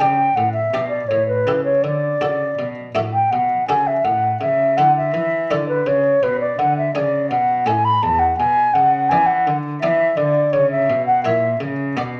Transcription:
0.00 C#3 D4 G4 D5 G5
0.35 A2 F#5
0.53 E5
0.72 B2 D4 G4 D5
0.89 D5
1.08 A2 C#5
1.28 B4
1.45 C#3 E4 G4 A4
1.65 C#5
1.83 D3 D5
2.20 C#3 D4 F#4 A4
2.58 B2
2.94 A2 D4 F#4 A4 E5
3.13 G5
3.31 B2 F#5
3.68 C#3 D4 F#4 A4 G#5
3.87 E5
4.04 A2 F#5
4.41 C#3 E5
4.77 D3 C#4 E4 A4 F#5
4.97 E5
5.14 E3
5.50 D3 C#4 E4 A4 D5
5.69 B4
5.86 C#3 C#5
6.23 B2 B4
6.40 D5
6.59 D3 F#5
6.78 E5
6.95 C#3 D4 G#4 D5
7.31 B2 F#5
7.66 A2 C#4 E4 A4 G#5
7.85 B5
8.02 E2 A5
8.19 F#5
8.38 B2 G#5
8.74 C#3 F#5
9.09 E3 B3 D4 D5 G#5
9.26 F#5
9.47 D3
9.81 E3 B3 D4 D5 E5
10.17 D3 D5
10.53 C#3 C#5
10.71 E5
10.89 B2
11.06 F#5
11.24 A#2 A#3 E4 C#5 E5
11.60 C#3
11.96 B2 B3 F#4 D5

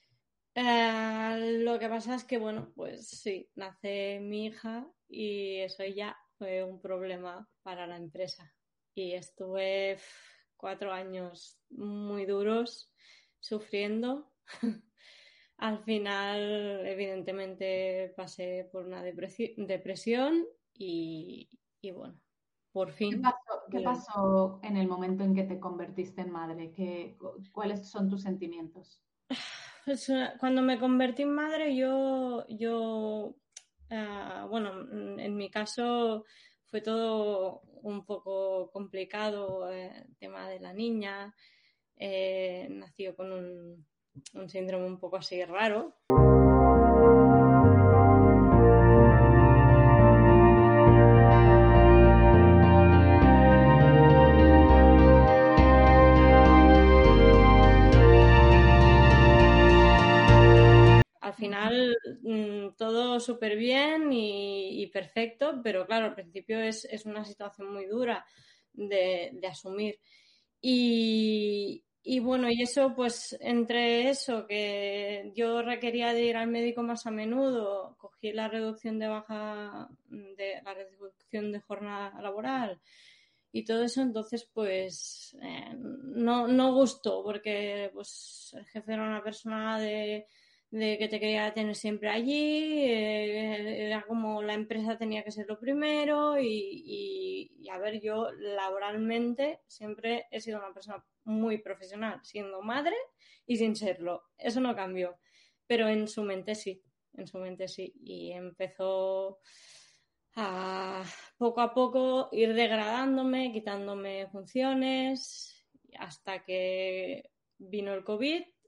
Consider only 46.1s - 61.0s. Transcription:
Already playing: A#3 C4 G4 A#4 D#5 C6
46.16 C2 C3 F5
46.45 C4
46.61 C2
46.75 A#3
47.04 C2 G4
47.33 C4
47.63 G1 A#3
47.92 G4
48.22 C4
48.51 A#1 A#2 F4 D5 A5 A#5
48.81 D4
48.96 C2
49.10 A3
49.40 F4
49.69 D4
49.99 A#1 A3
50.28 F4
50.57 D4
50.87 A#1 A#2 G5
51.16 C4
51.31 A#1 D4
51.45 A3
51.75 A#1 F4
52.04 D4
52.33 F2 A3
52.62 F4
52.92 D4
53.22 C2 C3 D#4 C5 A#5
53.51 C4
53.66 D2
53.80 A#3
54.10 G4
54.39 C4
54.69 C2 A#3
54.98 G4
55.27 C4
55.57 C2 C3 C6
55.86 C4
56.01 C2
56.16 A#3
56.45 C2 G4
56.75 C4
57.04 G1 A#3
57.33 G4
57.63 C4
57.92 A#1 A#2 F4 D5 A5 A#5
58.22 A3
58.37 C2
58.51 F3
58.81 D4
59.10 A3
59.39 A#1 F3
59.69 D4
59.98 A3
60.28 A#1 A#2
60.57 A3
60.72 A#1
60.86 F3

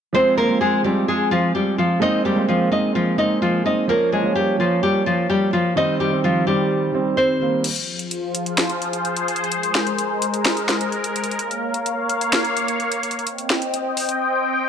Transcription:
0.13 F3 G#3 C4 C5
0.38 A#3 A#4
0.48 F3 G#3 C4
0.61 G#3 G#4
0.83 F3 G3 G#3 C4 G4
1.08 G#3 G#4
1.31 F3 F4
1.55 G3 G4
1.78 F3 F4
2.00 G#3 A#3 C4 D#4 D#5
2.25 G3 G4
2.36 G#3 A#3 C4
2.48 F3 F4
2.71 G#3 A#3 C4 D#4 D#5
2.95 F3 F4
3.18 G#3 A#3 C4 D#4 D#5
3.42 F3 F4
3.64 G#3 A#3 C4 D#4 D#5
3.88 F3 A#3 C#4 A#4
4.12 G#3 G#4
4.23 F3 A#3 C#4
4.35 G3 G4
4.58 F3 A#3 C#4 F4
4.83 G3 G4
5.06 F3 F4
5.30 G3 G4
5.53 F3 F4
5.75 D#3 G3 C4 D#4 D#5
6.00 G3 G4
6.10 D#3 G3 C4
6.24 F3 F4
6.45 D#3 G3 C4 G4
6.92 D#3 G3 C4
7.17 C4 C5
7.40 D#3 G3 A#3
7.64 F3 F4 G#4 C5, closed hi-hat, crash
7.76 closed hi-hat
7.99 closed hi-hat
8.11 closed hi-hat
8.35 closed hi-hat
8.46 closed hi-hat
8.57 finger snap, snare, closed hi-hat
8.70 closed hi-hat
8.82 closed hi-hat
8.93 closed hi-hat
9.05 closed hi-hat
9.17 closed hi-hat
9.28 closed hi-hat
9.36 closed hi-hat
9.44 closed hi-hat
9.52 G#3 A#4, closed hi-hat
9.63 closed hi-hat
9.74 finger snap, snare
9.87 closed hi-hat
9.98 closed hi-hat
10.22 closed hi-hat
10.34 closed hi-hat
10.45 finger snap, snare, closed hi-hat
10.57 closed hi-hat
10.68 finger snap, snare, closed hi-hat
10.81 closed hi-hat
10.92 closed hi-hat
11.04 closed hi-hat
11.16 closed hi-hat
11.24 closed hi-hat
11.31 closed hi-hat
11.39 A#3 C#5 F5, closed hi-hat
11.51 closed hi-hat
11.74 closed hi-hat
11.86 closed hi-hat
12.10 closed hi-hat
12.21 closed hi-hat
12.32 finger snap, snare, closed hi-hat
12.45 closed hi-hat
12.57 closed hi-hat
12.68 closed hi-hat
12.80 closed hi-hat
12.92 closed hi-hat
13.03 closed hi-hat
13.11 closed hi-hat
13.19 closed hi-hat
13.27 C4 C5 D#5 G5, closed hi-hat
13.38 closed hi-hat
13.49 finger snap, snare
13.62 closed hi-hat
13.74 closed hi-hat
13.97 open hi-hat
14.09 closed hi-hat

